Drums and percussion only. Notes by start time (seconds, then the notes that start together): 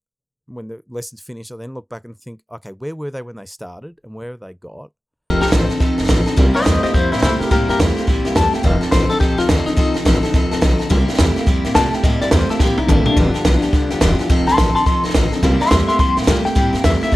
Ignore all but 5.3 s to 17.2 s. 5.42 snare
5.47 snare
5.52 kick, snare, hi-hat pedal
5.70 snare
5.80 kick, snare
5.98 snare
6.04 snare
6.09 kick, snare, hi-hat pedal
6.27 snare
6.37 kick, snare
6.55 snare
6.61 snare
6.66 kick, snare, hi-hat pedal
6.85 snare
6.94 kick, snare
7.12 snare
7.18 snare
7.23 kick, snare, hi-hat pedal
7.41 snare
7.51 kick, snare
7.69 snare
7.80 kick, snare, hi-hat pedal
7.97 snare
8.08 kick, snare
8.25 snare
8.36 kick, snare, hi-hat pedal
8.54 snare
8.64 kick, snare
8.82 snare
8.92 kick, snare, hi-hat pedal
9.10 snare
9.21 kick, snare
9.39 snare
9.49 kick, snare, hi-hat pedal
9.67 snare
9.77 kick, snare
9.95 snare
10.06 kick, snare, hi-hat pedal
10.24 snare
10.34 kick, snare
10.52 snare
10.62 kick, snare, hi-hat pedal
10.80 snare
10.91 kick, snare
11.09 snare
11.14 snare
11.19 kick, snare, hi-hat pedal
11.36 snare
11.46 kick, snare
11.65 snare
11.75 kick, snare, hi-hat pedal
11.93 snare
12.04 kick, snare
12.21 snare
12.31 kick, snare, hi-hat pedal
12.50 snare
12.59 kick, snare
12.78 high tom
12.88 kick, hi-hat pedal, mid tom
13.06 floor tom
13.16 kick, snare
13.34 snare
13.45 kick, snare, hi-hat pedal
13.62 snare
13.73 kick, snare
13.90 snare
14.01 kick, snare, hi-hat pedal
14.19 snare
14.30 kick, snare
14.48 snare
14.58 kick, snare, hi-hat pedal
14.75 snare
14.86 kick, snare
15.04 snare
15.09 snare
15.15 kick, snare, hi-hat pedal
15.32 snare
15.42 kick, snare
15.60 snare
15.66 snare
15.71 kick, snare, hi-hat pedal
15.88 snare
15.99 kick, snare
16.17 snare
16.22 snare
16.27 kick, snare, hi-hat pedal
16.45 snare
16.56 kick, snare
16.74 snare
16.84 kick, snare, hi-hat pedal
17.02 snare
17.12 kick, snare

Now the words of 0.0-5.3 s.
when the lesson's finished, I then look back and think, okay, where were they when they started and where have they got?